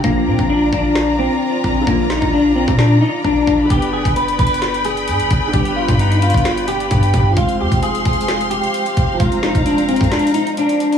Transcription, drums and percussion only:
0.04 kick loud
0.39 kick loud
0.73 kick medium
0.95 snare loud
1.64 kick medium
1.87 kick loud
2.10 snare loud
2.22 kick loud
2.68 kick loud
2.79 snare loud
3.25 kick medium
3.47 kick medium
3.70 kick loud
3.70 closed hi-hat medium
3.82 closed hi-hat medium
4.05 kick loud
4.05 closed hi-hat medium
4.16 closed hi-hat medium
4.28 closed hi-hat medium
4.39 kick medium
4.39 closed hi-hat medium
4.47 closed hi-hat medium
4.54 closed hi-hat medium
4.62 snare loud
4.62 closed hi-hat medium
4.74 closed hi-hat medium
4.85 closed hi-hat medium
4.97 closed hi-hat soft
5.08 closed hi-hat medium
5.20 closed hi-hat medium
5.31 kick medium
5.31 closed hi-hat medium
5.53 kick loud
5.53 closed hi-hat medium
5.65 closed hi-hat medium
5.88 kick loud
5.88 closed hi-hat medium
5.99 closed hi-hat medium
6.12 closed hi-hat medium
6.22 closed hi-hat medium
6.22 open hi-hat medium
6.30 closed hi-hat medium
6.34 kick loud
6.34 closed hi-hat medium
6.45 snare loud
6.45 closed hi-hat medium
6.58 closed hi-hat medium
6.68 closed hi-hat medium
6.80 closed hi-hat soft
6.91 kick medium
6.91 closed hi-hat medium
7.03 closed hi-hat medium
7.14 kick medium
7.14 closed hi-hat medium
7.37 kick loud
7.37 closed hi-hat medium
7.49 closed hi-hat medium
7.72 kick loud
7.72 closed hi-hat medium
7.83 closed hi-hat medium
7.95 closed hi-hat medium
8.05 kick medium
8.05 closed hi-hat medium
8.13 closed hi-hat medium
8.21 closed hi-hat medium
8.28 snare loud
8.28 closed hi-hat medium
8.41 closed hi-hat medium
8.51 closed hi-hat medium
8.64 closed hi-hat soft
8.74 closed hi-hat medium
8.86 closed hi-hat medium
8.97 kick medium
8.97 closed hi-hat medium
9.20 kick loud
9.20 closed hi-hat medium
9.32 closed hi-hat medium
9.43 snare loud
9.55 kick loud
9.55 closed hi-hat medium
9.66 closed hi-hat medium
9.78 closed hi-hat medium
9.89 closed hi-hat soft
9.89 open hi-hat medium
9.96 closed hi-hat medium
10.01 kick loud
10.01 closed hi-hat medium
10.12 snare loud
10.12 closed hi-hat medium
10.19 closed hi-hat medium
10.27 closed hi-hat medium
10.34 closed hi-hat medium
10.47 closed hi-hat soft
10.57 closed hi-hat medium
10.69 closed hi-hat medium
10.80 closed hi-hat medium
10.92 closed hi-hat soft

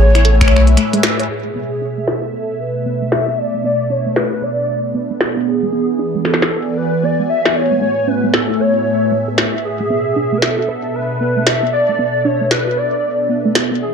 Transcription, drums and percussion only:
0.15 finger snap medium
0.15 closed hi-hat soft
0.25 closed hi-hat medium
0.41 finger snap medium
0.41 kick loud
0.41 closed hi-hat medium
0.48 finger snap medium
0.56 finger snap medium
0.67 closed hi-hat soft
0.77 finger snap medium
0.77 closed hi-hat medium
0.93 closed hi-hat medium
1.03 finger snap medium
1.03 snare loud
1.20 closed hi-hat soft
2.08 snare loud
3.12 snare loud
4.16 snare loud
5.21 snare loud
6.25 snare soft
6.34 snare medium
6.42 snare medium
7.46 snare loud
8.34 snare loud
9.38 snare loud
10.42 snare loud
11.47 snare loud
12.51 snare loud
13.55 snare loud

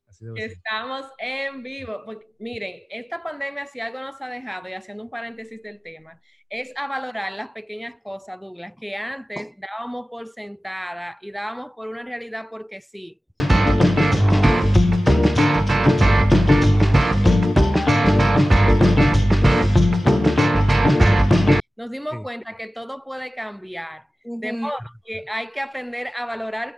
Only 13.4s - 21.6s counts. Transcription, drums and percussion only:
13.50 kick medium
13.50 closed hi-hat medium
13.50 low conga medium
13.50 shekere medium
13.66 kick medium
13.66 closed hi-hat soft
13.66 shekere soft
13.81 snare medium
13.81 closed hi-hat soft
13.81 high conga medium
13.81 shekere medium
13.98 snare medium
13.98 shekere soft
14.12 snare soft
14.12 closed hi-hat medium
14.12 shekere medium
14.30 snare medium
14.30 shekere soft
14.43 kick medium
14.43 open hi-hat medium
14.43 high conga medium
14.43 low conga medium
14.43 shekere medium
14.61 shekere soft
14.74 kick medium
14.74 closed hi-hat medium
14.74 shekere medium
14.92 closed hi-hat soft
14.92 shekere soft
15.06 snare soft
15.06 closed hi-hat medium
15.06 high conga medium
15.06 shekere medium
15.23 snare medium
15.23 closed hi-hat soft
15.23 shekere soft
15.36 closed hi-hat medium
15.36 shekere medium
15.40 snare soft
15.54 shekere soft
15.67 closed hi-hat medium
15.67 high conga medium
15.67 shekere medium
15.84 high conga medium
15.84 shekere soft
15.88 snare medium
15.98 kick medium
15.98 closed hi-hat medium
15.98 low conga medium
15.98 shekere medium
16.02 snare soft
16.15 kick medium
16.15 shekere soft
16.30 snare medium
16.30 closed hi-hat soft
16.30 high conga medium
16.30 shekere medium
16.47 snare medium
16.47 high conga medium
16.47 shekere soft
16.61 closed hi-hat medium
16.61 shekere medium
16.79 snare medium
16.79 shekere soft
16.94 kick medium
16.94 open hi-hat medium
16.94 high conga medium
16.94 low conga medium
16.94 shekere medium
17.12 shekere soft
17.26 kick medium
17.26 snare soft
17.26 closed hi-hat medium
17.26 shekere medium
17.43 closed hi-hat soft
17.43 shekere soft
17.56 kick medium
17.56 closed hi-hat soft
17.56 high conga medium
17.56 shekere medium
17.75 snare medium
17.75 shekere soft
17.89 closed hi-hat medium
17.89 shekere medium
18.06 snare medium
18.06 closed hi-hat soft
18.06 shekere soft
18.19 closed hi-hat soft
18.19 high conga medium
18.19 shekere medium
18.36 snare medium
18.36 closed hi-hat soft
18.36 high conga medium
18.36 shekere soft
18.50 kick medium
18.50 closed hi-hat medium
18.50 low conga medium
18.50 shekere medium
18.68 kick medium
18.68 closed hi-hat soft
18.68 shekere soft
18.81 snare medium
18.81 closed hi-hat soft
18.81 high conga medium
18.81 shekere medium
18.98 snare medium
18.98 high conga medium
18.98 shekere soft
19.14 closed hi-hat medium
19.14 shekere medium
19.31 snare medium
19.31 shekere soft
19.44 kick medium
19.44 open hi-hat medium
19.44 high conga medium
19.44 low conga medium
19.44 shekere medium
19.62 shekere soft
19.75 kick medium
19.75 closed hi-hat medium
19.75 high conga medium
19.75 shekere medium
19.93 closed hi-hat soft
19.93 shekere soft
20.07 closed hi-hat soft
20.07 high conga medium
20.07 shekere medium
20.24 snare medium
20.24 closed hi-hat soft
20.24 shekere soft
20.38 snare soft
20.38 closed hi-hat medium
20.38 shekere medium
20.55 shekere soft
20.68 closed hi-hat medium
20.68 high conga medium
20.68 shekere medium
20.85 snare medium
20.85 high conga medium
20.85 shekere soft
21.00 kick medium
21.00 closed hi-hat medium
21.00 low conga medium
21.00 shekere medium
21.18 kick medium
21.18 shekere soft
21.31 snare medium
21.31 closed hi-hat soft
21.31 high conga medium
21.31 shekere medium
21.48 snare medium
21.48 high conga medium
21.48 shekere soft

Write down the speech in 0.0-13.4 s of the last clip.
Así debe Estamos en vivo. miren, esta pandemia, si algo nos ha dejado, y haciendo un paréntesis del tema, es a valorar las pequeñas cosas, Douglas, que antes dábamos por sentada y dábamos por una realidad porque sí.